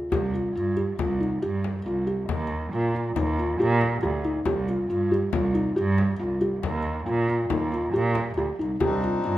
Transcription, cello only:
0.12 C2
0.55 G2
0.99 C2
1.43 G2
1.86 C2
2.30 D#2
2.73 A#2
3.17 D#2
3.60 A#2
4.03 D2
4.46 C2
4.90 G2
5.33 C2
5.76 G2
6.20 C2
6.63 D#2
7.07 A#2
7.50 D#2
7.94 A#2
8.37 D2
8.59 C2
8.81 C2
9.24 G2

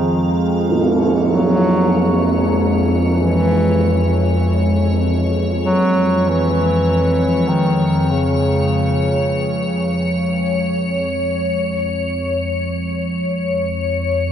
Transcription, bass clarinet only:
Already playing: D#3
1.32 F#3
3.19 E3
5.66 F#3
6.29 E3
7.48 D#3
8.11 C#3
14.27 B2

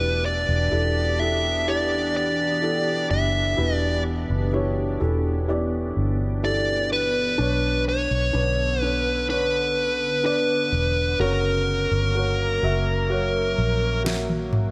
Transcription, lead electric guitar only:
Already playing: B4
0.26 D5
1.19 E5
1.68 D5
2.17 D5
3.11 E5
3.75 D5
6.45 D5
6.93 B4
7.89 C#5
8.81 B4
9.30 B4
10.26 B4
11.21 A#4

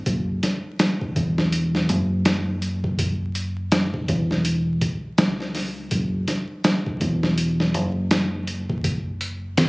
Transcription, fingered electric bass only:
0.06 F#1
1.16 E1
1.89 F#1
4.08 E1
5.18 C#2
5.91 F#1
7.01 E1
7.74 F#1

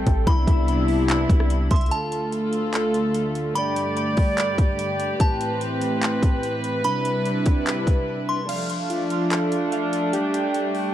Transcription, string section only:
Already playing: G3 A3 C4
0.27 C3 G3 B3 D4 E4
1.91 D2 D3 A3 F4 A4
3.56 G2 G4 D5
5.20 A2 E3 C4 B4
6.84 C3 G3 D4 E4
8.49 F3 A3 D4
10.14 G3

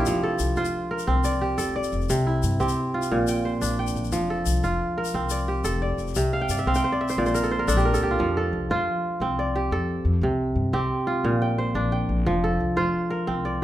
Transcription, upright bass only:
0.06 F1
0.40 C2
0.56 F1
1.08 C2
1.58 F1
1.92 F1
2.09 C2
2.43 G2
2.60 C2
3.11 A#1
3.62 A#1
3.96 A#1
4.12 F1
4.46 C2
4.63 F1
5.14 C2
5.64 F1
5.98 F1
6.16 C2
6.49 G2
6.66 C2
7.17 A#1
7.68 A#1
8.03 C2
8.19 F2
8.53 C2
8.70 F2
9.20 C2
9.71 F2
10.05 F2
10.21 C2
10.56 G2
10.73 C2
11.24 A#1
11.75 A#1
12.09 A#1
12.26 F1
12.60 C2
12.76 F1
13.28 C2

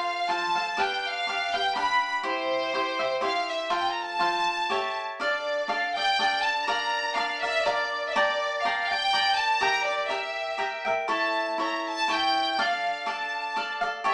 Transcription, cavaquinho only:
Already playing: F4 A4 C5 F5
0.29 F4 A4 C5 F5
0.56 A4 C5 F5
0.77 D4 G4 B4 F5
1.27 D4 G4 B4 F5
1.54 G4 B4 F5
1.76 D4 G4 B4 F5
2.23 E4 G4 C5 E5
2.74 E4 G4 C5 E5
2.99 G4 C5 E5
3.21 E4 G4 C5 E5
3.70 F4 A4 C5 F5
4.19 F4 A4 C5 F5
4.70 G4 A4 C#5 E5
5.20 D4 A4 D5 F5
5.68 D4 A4 D5 F5
5.96 A4 D5 F5
6.19 D4 A4 D5 F5
6.67 D4 A#4 D5 F5
7.16 D4 A#4 D5 F5
7.42 A#4 D5 F5
7.66 D4 A#4 D5 F5
8.16 A#4 D5 G5 A5
8.65 A#4 D5 G5 A5
8.91 D5 G5 A5
9.13 A#4 D5 G5 A5
9.61 G4 A#4 E5 G5
10.09 G4 A#4 E5 G5
10.58 G4 A#4 E5 G5
10.85 A#4 E5 G5
11.08 E4 A4 C#5 E5
11.58 E4 A4 C#5 E5
12.08 E4 A4 C#5 E5
12.58 D4 A4 D5 F5
13.06 D4 A4 D5 F5
13.56 D4 A4 D5 F5
13.81 A4 D5 F5
14.04 G4 A4 C#5 E5

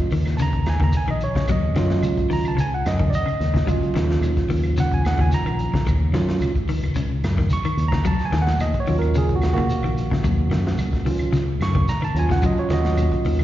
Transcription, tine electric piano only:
0.37 A5
0.42 A#5
0.69 G#5
0.84 A#5
0.97 G#5
1.11 D#5
1.24 C#5
1.51 D#5
1.76 F#3 C#4 F4
2.33 A#5
2.48 A5
2.60 G#5
2.74 F#5
2.87 D#5
3.10 D5
3.15 D#5
3.66 F#3 C#4 F4
4.80 F#5
4.94 G#5
5.07 F#5
5.21 G#5
5.34 A#5
6.13 F#3 C#4 F4
7.53 C#6
7.88 A#5
8.07 A5
8.25 G#5
8.42 F#5
8.61 D#5
8.80 C#5
8.87 F#3 C#4 F4
8.99 A#4
9.18 G#4
9.36 F#4
9.53 A#3 F#4
11.05 F#3 C#4 F4
11.63 C#6
11.89 A#5
12.05 A5
12.16 F#3 C#4 F4 G#5
12.32 F#5
12.42 F#3 C#4 F4 D#5
12.59 C#5
12.73 F#4 D#5

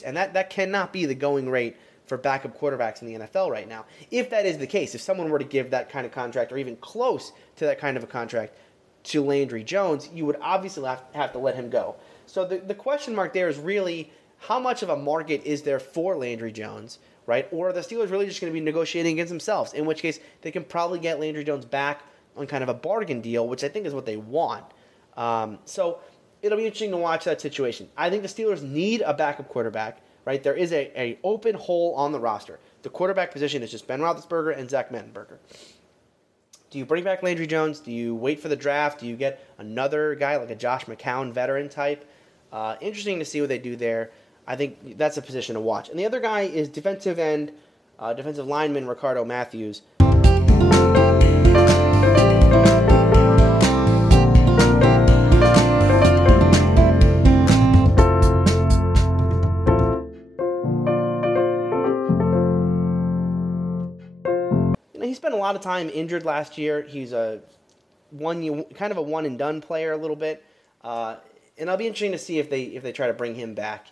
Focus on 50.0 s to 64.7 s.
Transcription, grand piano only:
Already playing: E3 G3 C4 E4 G4 A4 C5 D5
50.48 D3 G3 A3
50.71 C4 A4
50.95 E4 C5
51.55 F4 D5
52.03 E4 C5
52.15 E3 G3 C4 G4 D5
52.51 E4 C5
52.63 E4 C5
52.88 E3 G3 C4 A4
53.12 C4 A4
54.10 D3 A#3 C4
54.57 D4 A#4
54.81 D3 A#3 C4 E4 C5
55.42 F4 D5
55.89 E4 C5
56.02 F4 D5
56.26 E3 G3 A3 E4 C5
57.97 C4 E4 F4 A4
59.66 C4 E4 F4 A4
60.39 F4 C5
60.63 A#2 D3 F3
60.87 F4 D5
61.23 F4 D5
61.35 F4 C5
61.72 C4 A4
61.84 C4 G4
62.09 F2 C3 A3
62.20 C4 A4
62.33 F4 C5
64.25 F4 C5
64.51 F2 C3 A3

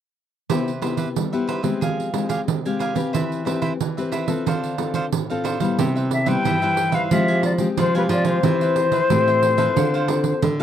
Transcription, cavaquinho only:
0.50 G4 B4 C5 E5
0.82 G4 B4 C5 E5
0.97 G4 B4 C5 E5
1.32 B4 C5 E5
1.48 G4 B4 C5 E5
1.63 B4 C5 E5
1.81 G#4 F5 G#5
2.29 G4 G#4 F5 G#5
2.66 G4 F5 G#5
2.79 G4 G#4 F5 G#5
2.95 G4 F5 G#5
3.13 E4 B4 C5 E5
3.45 E4 B4 C5 E5
3.62 E4 B4 C5 E5
3.97 B4 C5 E5
4.12 E4 B4 C5 E5
4.28 B4 C5 E5
4.46 D4 A4 C5 F5
4.94 D4 A4 C5 F5
5.30 A4 C5 F5
5.44 D4 A4 C5 F5
5.60 A4 C5 F5
5.78 G4 B4 C5 E5
5.96 B4 C5 E5
6.11 muted cavaquinho stroke
6.26 B4 C5 E5
6.44 G4 B4 C5 E5
6.62 B4 C5 E5
6.92 B4 C5 E5
7.11 G4 G#4 F5 G#5
7.28 G4 F5 G#5
7.44 muted cavaquinho stroke
7.95 G4 F5 G#5
8.10 G4 G#4 F5 G#5
8.26 G4 F5 G#5
8.45 E4 B4 C5 E5
8.61 B4 C5 E5
8.76 muted cavaquinho stroke
8.92 B4 C5 E5
9.10 E4 B4 C5 E5
9.27 C5 E5
9.58 B4 C5 E5
9.76 D4 A4 C5 F5
9.94 A4 C5 F5
10.09 muted cavaquinho stroke

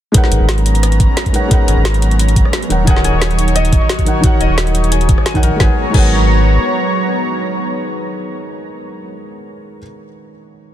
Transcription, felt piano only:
0.12 G#3 D#4 A#4 B4
0.16 C#5 F#5
1.33 G#3 D#4 A#4 B4 C#5 F#5
1.48 G#3 D#4 A#4 B4
1.53 C#5 F#5
2.69 D#3 D#4 A#4 C#5 F#5
2.84 D#3 D#4 A#4
2.88 C#5 F#5
4.05 D#3 D#4 A#4 C#5 F#5
4.21 D#3 D#4 A#4
4.25 C#5 F#5
5.34 D#3 D#4 A#4 C#5 F#5
5.42 D#3 D#4 A#4 C#5 F#5
5.56 G#3 D#4 A#4
5.61 B4 C#5 F#5
5.90 G#3 D#4 A#4
5.95 B4 C#5 F#5

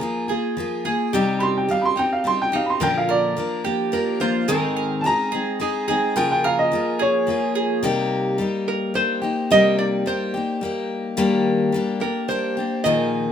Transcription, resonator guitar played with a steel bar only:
1.13 G4
2.81 A#4
3.93 A#4
4.21 C5
4.48 A#4
5.61 G#4
6.16 A#4
8.68 A#4
8.95 C5
9.52 D#5
9.79 D5
10.07 C5
12.01 A#4
12.29 C5
12.84 D#5

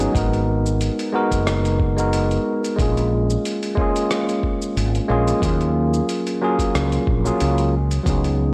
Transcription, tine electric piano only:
Already playing: F#3 B3 C#4 D#4 G#4
0.12 G#3 B3 D#4
0.17 F#4 A#4
1.13 G#3 B3 D#4 F#4 A#4
1.96 G#3 B3 D#4 F#4 A#4
2.76 G#3 A#3 C#4
2.80 F4 G#4
3.75 G#3 A#3 C#4
3.80 F4 G#4
5.08 G#3 A#3 C#4 F4 G#4
5.40 F#3 A#3 C#4
5.45 F4 G#4
6.41 F#3 A#3 C#4 F4 G#4
7.25 F#3 A#3 C#4 F4 G#4
8.04 F#3 B3 C#4
8.08 D#4 G#4

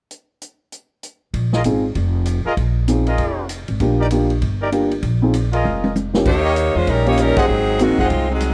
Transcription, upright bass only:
1.34 A#1
1.65 G#1
1.96 F1
2.57 A#1
3.18 F1
3.68 G#1
3.80 A#1
4.41 G1
5.03 A#1
5.64 F1
6.26 D#2
6.75 E2
6.87 A#1
7.37 muted upright bass stroke
7.48 G#1
7.89 C2
7.99 F#1
8.10 C2

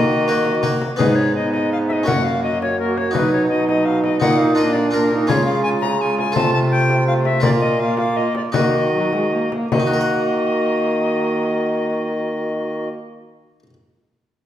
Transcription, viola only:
Already playing: A#3
0.99 B3
1.36 B3
2.08 A#3
2.79 A#3
3.14 F#3
3.50 F#3
4.22 A#3
4.57 A#3
4.93 A#3
5.29 G#3
6.00 G#3
6.36 A3
7.08 A3
7.44 A#3
7.82 A#3
8.55 A#3
8.93 F#3
9.13 G#3
9.32 A#3
9.52 A#3
9.74 A#3

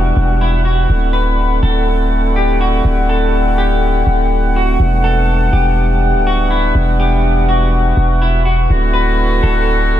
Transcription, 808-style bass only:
Already playing: E1
0.17 E1
0.90 D1
1.63 D1
2.85 D1
4.07 D1
4.80 E1
5.53 E1
6.14 D1
6.75 E1
7.97 E1
8.70 D1
9.44 D1

